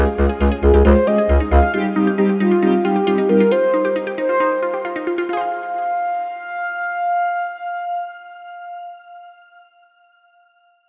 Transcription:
0.00 0.12 G4 medium
0.18 0.27 C#2 loud
0.18 0.30 G#3 medium
0.18 0.30 C#4 medium
0.18 0.30 F4 medium
0.18 0.26 F4 medium
0.18 0.30 G#4 loud
0.29 0.38 G#4 medium
0.40 0.49 C#2 loud
0.40 0.52 G#3 medium
0.40 0.52 C#4 medium
0.40 0.52 F4 medium
0.40 0.49 F4 medium
0.40 0.52 G#4 loud
0.52 0.60 G#4 medium
0.62 0.71 C#2 loud
0.62 0.74 G#3 medium
0.62 0.74 C#4 medium
0.62 0.74 F4 medium
0.62 0.71 F4 medium
0.62 0.83 G#4 medium
0.62 0.74 G#4 medium
0.74 0.82 C#2 loud
0.74 0.82 G4 medium
0.85 0.93 C#2 loud
0.85 0.97 G#3 loud
0.85 0.97 C#4 medium
0.85 0.97 F4 medium
0.85 1.01 F4 medium
0.85 0.97 G4 loud
0.85 1.09 C5 loud
1.07 1.19 G#3 medium
1.07 1.19 C#4 medium
1.07 1.19 F4 medium
1.07 1.15 G4 medium
1.07 1.19 G#4 medium
1.07 1.51 D#5 loud
1.18 1.26 G#4 medium
1.29 1.38 C#2 loud
1.29 1.41 G#3 medium
1.29 1.41 C#4 medium
1.29 1.41 F4 medium
1.29 1.37 F4 medium
1.29 1.41 G#4 medium
1.40 1.49 D#4 medium
1.51 1.60 C#2 loud
1.51 1.63 G#3 medium
1.51 1.63 C#4 medium
1.51 1.63 F4 medium
1.51 1.60 F4 medium
1.51 1.63 G#4 medium
1.51 1.72 F5 loud
1.63 1.71 F4 medium
1.74 1.85 G3 loud
1.74 1.85 C4 medium
1.74 1.85 D#4 medium
1.74 1.90 F4 medium
1.74 1.85 G4 loud
1.96 2.08 G3 medium
1.96 2.08 C4 medium
1.96 2.08 D#4 medium
1.96 2.04 D#4 medium
1.96 2.08 G4 loud
2.07 2.15 G4 medium
2.18 2.30 G3 medium
2.18 2.30 C4 medium
2.18 2.30 D#4 medium
2.18 2.26 D#4 medium
2.18 2.30 G4 loud
2.29 2.37 G4 medium
2.40 2.52 G3 medium
2.40 2.52 C4 medium
2.40 2.52 D#4 medium
2.40 2.49 D#4 medium
2.40 2.86 F4 medium
2.40 2.52 G4 medium
2.51 2.60 F4 medium
2.62 2.74 G3 loud
2.62 2.74 C4 medium
2.62 2.74 D#4 medium
2.62 2.79 D#4 medium
2.62 2.74 G4 loud
2.85 2.97 G3 medium
2.85 2.97 C4 medium
2.85 2.97 D#4 medium
2.85 2.93 F4 medium
2.85 3.29 G4 loud
2.85 2.97 G4 medium
2.96 3.04 G4 medium
3.07 3.19 G3 medium
3.07 3.19 C4 medium
3.07 3.19 D#4 medium
3.07 3.15 F4 medium
3.07 3.19 G4 medium
3.18 3.26 D#4 medium
3.29 3.41 G3 medium
3.29 3.41 C4 medium
3.29 3.41 D#4 medium
3.29 3.37 F4 medium
3.29 3.41 G4 medium
3.29 3.53 A#4 loud
3.40 3.49 F4 medium
3.51 3.68 F4 medium
3.51 3.96 C5 loud
3.74 3.82 D#4 medium
3.85 3.93 G4 medium
3.96 4.04 D#4 medium
4.07 4.15 G4 medium
4.18 4.26 D#4 medium
4.18 4.81 C5 loud
4.29 4.37 F4 medium
4.40 4.57 D#4 medium
4.62 4.71 F4 medium
4.74 4.82 G4 medium
4.85 4.93 F4 medium
4.96 5.04 D#4 medium
5.07 5.15 F4 medium
5.18 5.26 F4 medium
5.29 9.73 F4 medium
5.29 9.61 F5 loud
5.33 9.78 G#4 medium
5.37 9.82 C5 medium
5.37 9.85 F5 medium

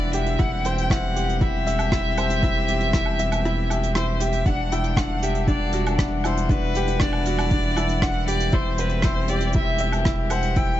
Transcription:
0.00 0.37 E1 medium
0.00 4.42 E3 medium
0.00 0.35 G3 medium
0.00 0.41 D4 loud
0.00 0.37 E4 medium
0.00 0.39 E4 medium
0.00 0.41 F#4 medium
0.00 0.14 G4 loud
0.00 0.13 D5 loud
0.00 0.35 F#5 medium
0.13 0.38 G4 loud
0.13 0.41 E5 loud
0.13 closed hi-hat medium
0.26 closed hi-hat medium
0.39 4.44 E1 medium
0.39 4.43 G3 medium
0.39 4.42 C4 medium
0.39 0.63 E4 loud
0.39 4.43 G4 medium
0.39 0.67 F#5 loud
0.39 kick loud
0.39 closed hi-hat soft
0.65 0.90 C5 medium
0.65 0.92 G5 loud
0.65 closed hi-hat medium
0.78 closed hi-hat medium
0.90 1.15 E4 medium
0.90 1.43 F#5 loud
0.90 kick loud
0.90 cross-stick loud
0.90 closed hi-hat soft
1.16 1.40 G4 medium
1.16 closed hi-hat medium
1.30 closed hi-hat medium
1.41 1.65 E4 medium
1.41 3.95 E5 loud
1.41 kick loud
1.41 closed hi-hat soft
1.67 1.91 E5 loud
1.67 closed hi-hat medium
1.79 closed hi-hat medium
1.79 low woodblock medium
1.92 2.16 E4 medium
1.92 kick loud
1.92 cross-stick loud
1.92 closed hi-hat medium
2.17 2.42 C5 medium
2.17 closed hi-hat medium
2.17 low woodblock medium
2.30 closed hi-hat medium
2.43 2.67 E4 medium
2.43 kick loud
2.43 closed hi-hat medium
2.68 2.93 G4 medium
2.68 closed hi-hat medium
2.80 closed hi-hat medium
2.93 3.18 E4 medium
2.93 kick loud
2.93 cross-stick loud
2.93 closed hi-hat medium
3.06 low woodblock medium
3.19 3.43 E5 loud
3.19 closed hi-hat medium
3.32 closed hi-hat medium
3.32 low woodblock medium
3.45 3.69 E4 loud
3.45 closed hi-hat soft
3.70 3.94 G4 medium
3.70 closed hi-hat loud
3.70 low woodblock medium
3.83 closed hi-hat medium
3.95 4.10 E4 medium
3.95 4.23 C5 medium
3.95 cross-stick loud
3.95 closed hi-hat soft
4.20 4.45 G4 medium
4.20 4.48 E5 loud
4.20 closed hi-hat medium
4.33 closed hi-hat medium
4.46 8.50 E1 medium
4.46 10.80 E3 medium
4.46 8.49 G3 medium
4.46 6.48 D4 medium
4.46 4.71 D4 medium
4.46 4.74 F#5 loud
4.46 8.49 F#5 medium
4.46 kick loud
4.46 closed hi-hat medium
4.72 4.96 E4 medium
4.72 4.99 G5 loud
4.72 closed hi-hat medium
4.84 closed hi-hat medium
4.97 5.22 D4 medium
4.97 5.25 F#5 loud
4.97 kick loud
4.97 cross-stick loud
4.97 closed hi-hat soft
5.23 5.47 G4 loud
5.23 5.48 E5 medium
5.23 closed hi-hat medium
5.35 closed hi-hat medium
5.48 5.72 D4 loud
5.48 5.95 D5 medium
5.48 kick loud
5.48 closed hi-hat soft
5.73 5.98 F#4 medium
5.73 closed hi-hat medium
5.86 closed hi-hat medium
5.86 low woodblock medium
5.98 6.23 D4 medium
5.98 kick loud
5.98 cross-stick loud
5.98 closed hi-hat medium
6.24 6.49 E4 medium
6.24 6.42 C5 medium
6.24 closed hi-hat medium
6.24 low woodblock medium
6.37 closed hi-hat medium
6.42 6.52 C5 medium
6.49 6.74 D4 medium
6.49 8.51 E4 medium
6.49 7.02 B4 loud
6.49 kick loud
6.49 closed hi-hat medium
6.75 7.00 G4 loud
6.75 closed hi-hat medium
6.87 closed hi-hat medium
7.00 7.25 D4 loud
7.00 8.04 D5 loud
7.00 kick loud
7.00 cross-stick loud
7.00 closed hi-hat medium
7.13 low woodblock medium
7.26 7.50 F#4 medium
7.26 closed hi-hat medium
7.39 closed hi-hat medium
7.39 low woodblock medium
7.51 7.76 D4 medium
7.51 kick loud
7.51 closed hi-hat soft
7.77 8.01 E4 medium
7.77 closed hi-hat medium
7.77 low woodblock medium
7.89 closed hi-hat medium
8.02 8.26 D4 medium
8.02 8.28 F#5 loud
8.02 kick loud
8.02 cross-stick loud
8.02 closed hi-hat medium
8.28 8.52 G4 loud
8.28 8.55 D5 loud
8.28 closed hi-hat loud
8.40 closed hi-hat medium
8.52 10.80 E1 medium
8.52 10.80 G3 medium
8.52 10.54 C4 medium
8.52 8.77 E4 loud
8.52 10.80 G4 medium
8.52 8.81 C5 loud
8.52 kick loud
8.52 closed hi-hat medium
8.78 9.06 B4 loud
8.78 9.03 C5 medium
8.78 closed hi-hat medium
8.89 closed hi-hat medium
9.02 9.28 E4 medium
9.02 9.31 C5 loud
9.02 kick loud
9.02 cross-stick loud
9.02 closed hi-hat medium
9.28 9.54 G4 medium
9.28 9.55 D5 loud
9.28 closed hi-hat medium
9.41 closed hi-hat medium
9.53 9.79 E4 medium
9.53 10.02 E5 loud
9.53 kick loud
9.53 closed hi-hat medium
9.78 10.04 E5 loud
9.78 closed hi-hat medium
9.92 closed hi-hat medium
9.92 low woodblock medium
10.05 10.29 E4 loud
10.05 kick loud
10.05 cross-stick loud
10.05 closed hi-hat soft
10.30 10.55 C5 medium
10.30 10.58 F#5 loud
10.30 closed hi-hat medium
10.30 low woodblock medium
10.43 closed hi-hat medium
10.56 10.80 E4 medium
10.56 10.80 G5 loud
10.56 kick loud
10.56 closed hi-hat medium

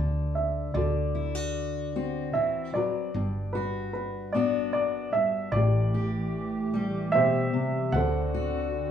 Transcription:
0.00 0.72 D2 medium
0.00 0.74 D3 medium
0.35 0.72 E5 medium
0.74 3.10 D2 medium
0.74 2.34 D3 medium
0.74 2.32 F#4 soft
0.74 2.32 A4 soft
0.74 2.39 D5 medium
1.15 1.35 E4 soft
1.35 1.95 F#4 soft
1.96 3.10 C4 soft
1.96 3.10 F#4 soft
2.33 2.74 E3 medium
2.33 2.71 E5 medium
2.74 3.14 F#3 soft
2.74 3.91 F#4 soft
2.74 3.51 B4 soft
2.74 3.56 D5 medium
3.14 5.49 G1 medium
3.14 4.73 G2 medium
3.53 4.34 F#4 medium
3.53 3.92 B4 medium
3.93 4.35 B4 medium
4.33 5.49 B3 soft
4.33 5.49 D4 soft
4.33 5.50 F#4 soft
4.33 4.71 D5 medium
4.73 5.13 F#2 soft
4.73 5.10 D5 medium
5.13 5.53 G2 soft
5.13 5.54 E5 medium
5.52 7.88 A1 medium
5.52 7.13 A2 medium
5.52 7.90 E3 medium
5.52 7.91 A3 medium
5.52 7.90 G4 medium
5.52 7.17 D5 medium
5.56 7.11 G4 medium
5.94 6.74 G4 medium
6.74 7.93 G3 medium
6.74 7.89 G4 medium
7.12 7.53 B2 medium
7.12 7.90 G4 medium
7.12 7.90 C5 medium
7.12 7.95 E5 medium
7.53 7.93 C3 medium
7.92 8.91 D2 medium
7.92 8.91 D3 medium
7.92 8.91 C4 medium
7.92 8.91 F#4 medium
7.92 8.91 A4 medium
7.92 8.91 C5 medium
7.92 8.91 F#5 medium
8.34 8.91 F#4 medium

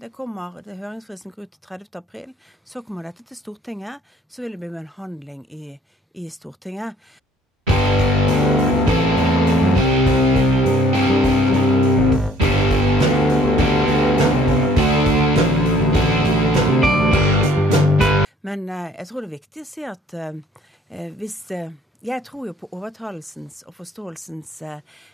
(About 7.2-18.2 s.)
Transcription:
7.67 8.25 G1 medium
7.67 8.85 G2 medium
7.67 8.85 D3 medium
7.67 8.86 G3 medium
7.67 8.86 B3 medium
7.67 8.86 D4 medium
7.67 8.86 G4 medium
7.67 kick loud
7.67 open hi-hat medium
7.99 kick medium
7.99 open hi-hat soft
8.28 8.70 D2 medium
8.28 open hi-hat medium
8.59 open hi-hat soft
8.72 8.86 D2 medium
8.87 9.15 A1 medium
8.87 9.74 A2 medium
8.87 9.74 E3 medium
8.87 9.75 C4 medium
8.87 9.75 E4 medium
8.87 9.75 A4 medium
8.87 kick medium
8.87 open hi-hat medium
9.16 9.58 E2 medium
9.16 open hi-hat soft
9.47 open hi-hat medium
9.61 9.75 F#2 medium
9.75 10.61 C2 medium
9.75 10.92 C3 medium
9.75 10.95 G3 medium
9.75 10.93 C4 medium
9.75 10.93 E4 medium
9.75 10.93 G4 medium
9.75 kick medium
9.75 open hi-hat soft
10.06 kick medium
10.06 open hi-hat medium
10.35 kick medium
10.35 open hi-hat soft
10.65 11.07 G2 medium
10.65 open hi-hat medium
10.93 12.11 C3 medium
10.93 12.11 G3 medium
10.93 12.10 C4 medium
10.93 12.10 E4 medium
10.93 12.10 G4 medium
10.93 open hi-hat soft
11.09 11.51 G2 medium
11.24 kick medium
11.24 open hi-hat medium
11.52 11.95 G2 medium
11.52 open hi-hat soft
11.83 open hi-hat medium
11.97 12.25 G#1 medium
12.12 kick medium
12.12 open hi-hat soft
12.40 12.97 G1 medium
12.40 13.57 G2 medium
12.40 13.57 D3 medium
12.40 13.58 G3 medium
12.40 13.58 B3 medium
12.40 13.60 D4 medium
12.40 13.59 G4 medium
12.40 kick loud
12.40 open hi-hat medium
12.71 kick medium
12.71 open hi-hat soft
13.00 13.42 D2 medium
13.00 snare loud
13.00 open hi-hat medium
13.30 open hi-hat soft
13.44 13.86 D2 medium
13.58 14.75 G2 medium
13.58 14.75 D3 medium
13.58 14.76 G3 medium
13.58 14.76 B3 medium
13.58 14.78 D4 medium
13.58 14.76 G4 medium
13.58 kick loud
13.58 open hi-hat medium
13.88 14.30 D2 medium
13.88 open hi-hat soft
14.18 snare loud
14.18 open hi-hat medium
14.33 14.61 C2 medium
14.47 kick medium
14.47 open hi-hat soft
14.76 15.33 D2 medium
14.76 15.92 D3 medium
14.76 15.93 A3 medium
14.76 15.94 D4 medium
14.76 15.94 F#4 medium
14.76 kick loud
14.76 open hi-hat medium
15.06 kick medium
15.06 open hi-hat soft
15.36 15.78 A1 medium
15.36 snare medium
15.36 open hi-hat medium
15.66 open hi-hat soft
15.80 16.22 A1 medium
15.93 17.10 D3 medium
15.93 17.11 A3 medium
15.93 17.12 D4 medium
15.93 17.12 F#4 medium
15.93 kick loud
15.93 open hi-hat medium
16.24 16.66 A1 medium
16.24 open hi-hat soft
16.54 snare loud
16.54 open hi-hat medium
16.68 16.82 C3 medium
16.83 16.97 B1 medium
16.83 17.97 D5 loud
16.83 kick medium
16.83 open hi-hat soft
16.98 17.12 A1 medium
17.12 17.41 G1 loud
17.12 17.40 G2 medium
17.12 17.40 D3 medium
17.12 17.41 G3 loud
17.12 kick loud
17.12 crash loud
17.41 17.68 G2 medium
17.41 17.69 D3 medium
17.41 closed hi-hat medium
17.57 17.99 G2 medium
17.71 17.98 G2 medium
17.71 17.98 D3 medium
17.71 snare loud
17.71 closed hi-hat medium
17.99 18.25 G1 medium
17.99 18.25 G2 medium
17.99 18.25 D3 medium
17.99 18.25 G3 medium
17.99 18.25 B4 medium
17.99 kick medium
17.99 closed hi-hat medium

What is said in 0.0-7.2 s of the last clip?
Det kommer, det Høringsfristen går ut til 30. april. Så kommer dette til Stortinget. Så vil det bli med en handling i, i Stortinget.